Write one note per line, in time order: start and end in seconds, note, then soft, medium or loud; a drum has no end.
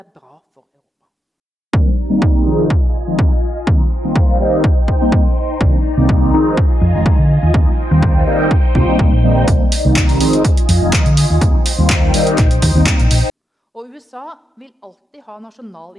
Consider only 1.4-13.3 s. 1.73 2.45 C3 medium
1.73 1.87 D#3 medium
1.73 1.87 G3 medium
1.73 1.88 A#3 medium
1.73 1.88 C4 medium
1.73 1.88 D4 medium
1.73 2.45 D#4 medium
1.73 2.45 D5 medium
1.73 2.45 A#5 medium
1.73 kick loud
2.09 2.43 D#3 medium
2.09 2.43 G3 medium
2.09 2.43 A#3 medium
2.09 2.43 C4 medium
2.09 2.43 D#4 medium
2.22 kick loud
2.45 2.68 D#3 loud
2.45 2.68 F3 medium
2.45 2.68 G#3 medium
2.45 2.68 C4 medium
2.45 2.68 D#4 loud
2.45 3.66 F4 medium
2.45 3.66 D#5 medium
2.45 3.66 G#5 medium
2.70 kick loud
3.07 3.29 D#3 medium
3.07 3.29 F3 medium
3.07 3.29 G#3 medium
3.07 3.29 C4 medium
3.07 3.29 D#4 medium
3.19 kick loud
3.67 3.81 D#3 medium
3.67 3.81 G3 medium
3.67 3.81 A#3 medium
3.67 3.81 C4 medium
3.67 3.82 D#4 medium
3.67 6.31 D#4 medium
3.67 5.59 C5 medium
3.67 5.59 G5 medium
3.67 kick loud
4.03 4.37 D#3 medium
4.03 4.37 G3 medium
4.03 4.37 A#3 medium
4.03 4.37 C4 medium
4.03 4.37 F4 medium
4.16 kick loud
4.40 4.62 D#3 medium
4.40 4.62 G3 medium
4.40 4.62 A#3 medium
4.40 4.62 C4 medium
4.40 4.62 D#4 loud
4.64 kick loud
4.88 kick medium
5.01 5.23 D#3 medium
5.01 5.23 G3 medium
5.01 5.23 A#3 medium
5.01 5.23 C4 medium
5.01 5.23 D#4 medium
5.12 kick loud
5.60 5.70 C2 medium
5.60 5.75 D#3 medium
5.60 5.75 G3 medium
5.60 5.75 A#3 medium
5.60 5.75 C4 medium
5.60 5.75 D4 medium
5.60 6.32 D5 medium
5.60 6.33 A#5 medium
5.60 kick loud
5.97 6.29 C2 medium
5.97 6.30 D#3 medium
5.97 6.30 G3 medium
5.97 6.31 A#3 medium
5.97 6.31 C4 medium
5.97 6.31 D#4 medium
6.09 kick loud
6.33 6.55 D#3 medium
6.33 6.55 F3 medium
6.33 6.55 G#3 medium
6.33 6.55 C4 medium
6.33 6.55 D#4 loud
6.33 7.53 F4 medium
6.33 7.53 D#5 medium
6.33 7.53 G#5 medium
6.57 kick loud
6.81 6.91 F2 medium
6.93 7.03 F1 medium
6.93 7.16 D#3 medium
6.93 7.16 F3 medium
6.93 7.16 G#3 medium
6.93 7.16 C4 medium
6.93 7.16 D#4 medium
7.06 kick loud
7.19 7.37 D3 loud
7.43 7.51 D#2 loud
7.53 7.68 D#3 medium
7.53 7.68 G3 medium
7.53 7.68 A#3 medium
7.53 7.68 C4 medium
7.53 9.46 D#4 medium
7.53 7.68 D#4 medium
7.53 9.46 C5 medium
7.53 9.46 G5 medium
7.53 kick loud
7.90 8.22 D#2 medium
7.90 8.24 D#3 medium
7.90 8.24 G3 medium
7.90 8.24 A#3 medium
7.90 8.24 C4 medium
7.90 8.24 F4 medium
8.03 kick loud
8.26 8.48 D#3 medium
8.26 8.49 G3 medium
8.26 8.49 A#3 medium
8.26 8.49 C4 medium
8.26 8.49 D#4 loud
8.51 kick loud
8.75 8.85 C2 medium
8.75 8.86 D#3 medium
8.75 8.86 G3 medium
8.75 8.86 A#3 medium
8.75 8.86 C4 medium
8.75 8.86 F4 medium
8.75 kick medium
8.88 9.10 D#3 medium
8.88 9.10 G3 medium
8.88 9.10 A#3 medium
8.88 9.10 C4 medium
8.88 9.10 D#4 medium
8.88 muted fingered electric bass stroke soft
8.99 9.09 C2 medium
8.99 kick loud
9.12 9.43 A#1 medium
9.23 9.45 D#3 medium
9.23 9.45 G3 medium
9.23 9.45 A#3 medium
9.23 9.45 C4 medium
9.23 9.45 D#4 loud
9.47 9.57 C2 medium
9.47 9.62 D#3 medium
9.47 9.62 G3 medium
9.47 9.62 A#3 medium
9.47 9.62 C4 medium
9.47 9.62 D4 medium
9.47 10.19 D#4 medium
9.47 10.19 D5 medium
9.47 10.19 A#5 medium
9.47 kick loud
9.47 closed hi-hat medium
9.72 open hi-hat loud
9.84 10.16 C2 medium
9.84 10.17 D#3 medium
9.84 10.17 G3 medium
9.84 10.18 A#3 medium
9.84 10.18 C4 medium
9.84 10.18 D#4 medium
9.96 kick loud
9.96 clap loud
9.96 closed hi-hat medium
10.09 open hi-hat medium
10.20 10.42 D#3 loud
10.20 10.42 F3 medium
10.20 10.42 G#3 medium
10.20 10.42 C4 medium
10.20 10.43 D#4 loud
10.20 11.40 F4 medium
10.20 11.40 D#5 medium
10.20 11.40 G#5 medium
10.20 open hi-hat loud
10.33 closed hi-hat medium
10.44 kick loud
10.44 closed hi-hat medium
10.57 closed hi-hat medium
10.69 10.78 F2 medium
10.69 open hi-hat loud
10.81 10.90 F1 medium
10.81 11.03 D#3 medium
10.81 11.03 F3 medium
10.81 11.03 G#3 medium
10.81 11.03 C4 medium
10.81 11.03 D#4 medium
10.93 kick loud
10.93 clap loud
10.93 closed hi-hat medium
11.06 11.24 D3 loud
11.06 closed hi-hat soft
11.17 open hi-hat loud
11.30 11.39 D#2 medium
11.41 11.56 D#3 medium
11.41 11.56 G3 medium
11.41 11.56 A#3 medium
11.41 11.56 C4 medium
11.41 13.30 D#4 medium
11.41 11.56 D#4 medium
11.41 13.30 C5 medium
11.41 13.30 G5 medium
11.41 kick loud
11.41 closed hi-hat medium
11.66 open hi-hat loud
11.78 12.10 D#2 medium
11.78 12.11 D#3 medium
11.78 12.11 G3 medium
11.78 12.11 A#3 medium
11.78 12.11 C4 medium
11.78 12.11 F4 medium
11.90 kick loud
11.90 clap loud
11.90 closed hi-hat medium
12.14 12.36 D#3 medium
12.14 12.36 G3 medium
12.14 12.36 A#3 medium
12.14 12.36 C4 medium
12.14 12.36 D#4 loud
12.14 open hi-hat loud
12.27 closed hi-hat medium
12.38 12.57 A#1 medium
12.38 kick loud
12.38 clap soft
12.38 closed hi-hat medium
12.51 closed hi-hat medium
12.62 12.72 D#2 medium
12.62 kick medium
12.62 open hi-hat loud
12.75 12.84 D#2 medium
12.75 12.97 D#3 medium
12.75 12.97 G3 medium
12.75 12.97 A#3 medium
12.75 12.97 C4 medium
12.75 12.97 D#4 medium
12.86 kick loud
12.86 clap loud
12.86 closed hi-hat medium
12.99 13.08 A#1 medium
12.99 closed hi-hat soft
13.11 13.21 A#1 loud
13.11 open hi-hat loud